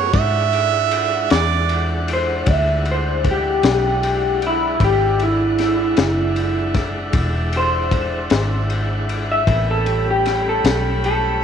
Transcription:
0.00 0.11 F#2 medium
0.00 0.11 A3 medium
0.00 0.11 B3 medium
0.00 0.10 C#4 medium
0.00 0.11 G4 medium
0.00 0.11 A4 medium
0.00 0.11 C#5 medium
0.00 0.13 C#5 medium
0.00 4.78 F#5 medium
0.00 0.10 B5 medium
0.13 1.27 G#2 medium
0.13 4.78 G#3 medium
0.13 4.78 D4 medium
0.13 4.78 E4 medium
0.13 9.45 D5 medium
0.13 1.27 E5 loud
0.13 4.78 F#5 medium
0.13 kick loud
0.13 ride medium
0.53 ride medium
0.91 ride medium
1.30 2.44 E2 medium
1.30 1.88 D5 medium
1.30 snare loud
1.30 ride medium
1.69 ride medium
2.08 ride medium
2.13 2.52 C5 medium
2.46 3.60 D2 medium
2.46 kick loud
2.46 ride medium
2.52 2.88 E5 medium
2.85 ride medium
2.91 3.27 C5 medium
3.24 kick medium
3.24 ride medium
3.31 4.41 G4 medium
3.63 4.77 B1 medium
3.63 snare loud
3.63 ride medium
4.03 ride medium
4.42 ride medium
4.47 4.82 E4 medium
4.80 5.94 G#1 loud
4.80 9.45 G#3 medium
4.80 9.45 D4 medium
4.80 9.45 E4 medium
4.80 9.46 E5 medium
4.80 9.44 F#5 medium
4.80 kick loud
4.80 ride medium
4.84 5.20 G4 medium
5.19 6.73 E4 medium
5.19 ride medium
5.58 snare soft
5.58 ride medium
5.97 7.11 F#1 medium
5.97 snare loud
5.97 ride medium
6.36 ride medium
6.74 kick medium
6.74 snare soft
6.74 ride medium
7.13 8.27 E1 medium
7.13 kick loud
7.13 ride medium
7.53 ride medium
7.57 9.27 C5 medium
7.91 kick medium
7.91 ride medium
8.30 9.45 G#1 medium
8.30 snare loud
8.30 ride medium
8.70 ride medium
9.09 ride medium
9.32 9.68 E5 medium
9.47 10.61 A1 medium
9.47 9.88 A#3 medium
9.47 9.88 B3 medium
9.47 11.44 C#4 medium
9.47 9.87 D4 medium
9.47 9.88 G#4 medium
9.47 11.44 G5 medium
9.47 11.44 B5 medium
9.47 kick loud
9.47 ride medium
9.71 10.07 A4 medium
9.86 11.44 G3 medium
9.86 11.44 A3 medium
9.86 11.44 C#4 medium
9.86 11.44 G4 medium
9.86 ride medium
10.11 10.46 G4 medium
10.26 snare soft
10.26 ride medium
10.49 11.04 A4 medium
10.64 11.44 B1 medium
10.64 snare loud
10.64 ride medium
11.04 11.44 A4 medium
11.04 ride medium

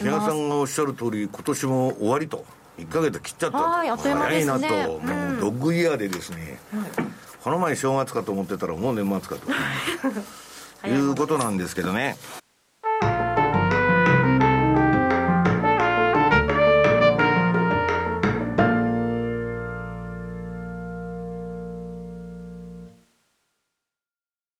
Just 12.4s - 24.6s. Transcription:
12.84 13.03 A4 medium
13.02 13.50 A#1 medium
13.02 13.36 F4 medium
13.02 high bongo medium
13.19 13.34 A3 medium
13.19 13.34 A4 medium
13.19 high bongo soft
13.36 13.51 D3 medium
13.36 13.51 D4 medium
13.36 13.55 A4 medium
13.36 high bongo medium
13.53 14.02 G1 medium
13.53 13.68 F3 medium
13.53 13.69 F4 medium
13.53 13.72 A#4 medium
13.70 13.85 B3 medium
13.70 14.24 B4 medium
13.70 13.86 B4 medium
13.70 high bongo medium
13.88 14.17 F3 medium
13.88 14.17 F4 medium
13.88 high bongo soft
14.06 14.87 C2 medium
14.06 high bongo medium
14.06 low bongo medium
14.23 14.38 C3 medium
14.23 14.38 C4 medium
14.23 14.39 A#4 medium
14.23 high bongo soft
14.40 14.55 C3 medium
14.40 14.55 C4 medium
14.40 14.76 A4 medium
14.40 high bongo medium
14.58 14.87 D#3 medium
14.58 14.87 D#4 medium
14.58 high bongo soft
14.75 15.45 G4 medium
14.75 high bongo medium
14.93 15.41 F2 medium
14.93 15.21 C4 medium
14.93 15.22 C5 medium
14.93 high bongo soft
15.11 high bongo medium
15.28 15.56 F3 medium
15.28 15.56 F4 medium
15.45 16.26 A#1 medium
15.45 high bongo medium
15.45 low bongo medium
15.62 15.91 D4 medium
15.62 15.80 A4 medium
15.62 15.92 D5 medium
15.62 high bongo soft
15.79 16.15 F4 medium
15.79 high bongo medium
15.97 16.11 A3 medium
15.97 16.12 A4 medium
15.97 high bongo soft
16.14 16.29 D3 medium
16.14 16.29 D4 medium
16.14 16.30 A4 medium
16.14 high bongo medium
16.31 16.80 D2 medium
16.31 16.46 A3 medium
16.31 16.46 A4 medium
16.31 16.39 A#4 medium
16.48 16.64 D4 medium
16.48 16.97 D5 loud
16.48 16.64 D5 medium
16.48 high bongo medium
16.66 16.95 A3 medium
16.66 16.95 A4 medium
16.66 high bongo soft
16.84 17.65 A#1 loud
16.84 high bongo medium
16.84 low bongo medium
17.01 17.16 D3 medium
17.01 17.16 D4 medium
17.01 17.09 D5 loud
17.01 high bongo soft
17.18 17.33 D3 medium
17.18 17.33 D4 medium
17.18 17.51 A#4 loud
17.18 high bongo medium
17.36 17.64 F3 medium
17.36 17.65 F4 medium
17.36 high bongo soft
17.54 18.19 A#4 medium
17.54 high bongo medium
17.70 18.19 F2 medium
17.70 17.99 D4 medium
17.70 17.99 D5 medium
17.70 high bongo soft
17.89 high bongo medium
18.06 18.34 A3 medium
18.06 18.34 A4 medium
18.23 18.54 A#1 medium
18.23 high bongo medium
18.23 low bongo medium
18.41 18.55 D4 medium
18.41 18.55 D5 medium
18.41 high bongo soft
18.58 22.82 A#1 medium
18.58 22.82 A#3 medium
18.58 22.82 F4 medium
18.58 22.82 A4 medium
18.58 22.83 A#4 medium
18.58 22.83 D5 medium
18.58 22.83 F5 loud
18.58 low bongo medium

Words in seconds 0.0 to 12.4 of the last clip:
平さんがおっしゃる通り、今年も終わりと。1か月切っちゃったはい、あっという間ですね。早いなと、うん、もうドッグイヤーでですね、この前正月かと思ってたらもう年末かと。いうことなんですけどね。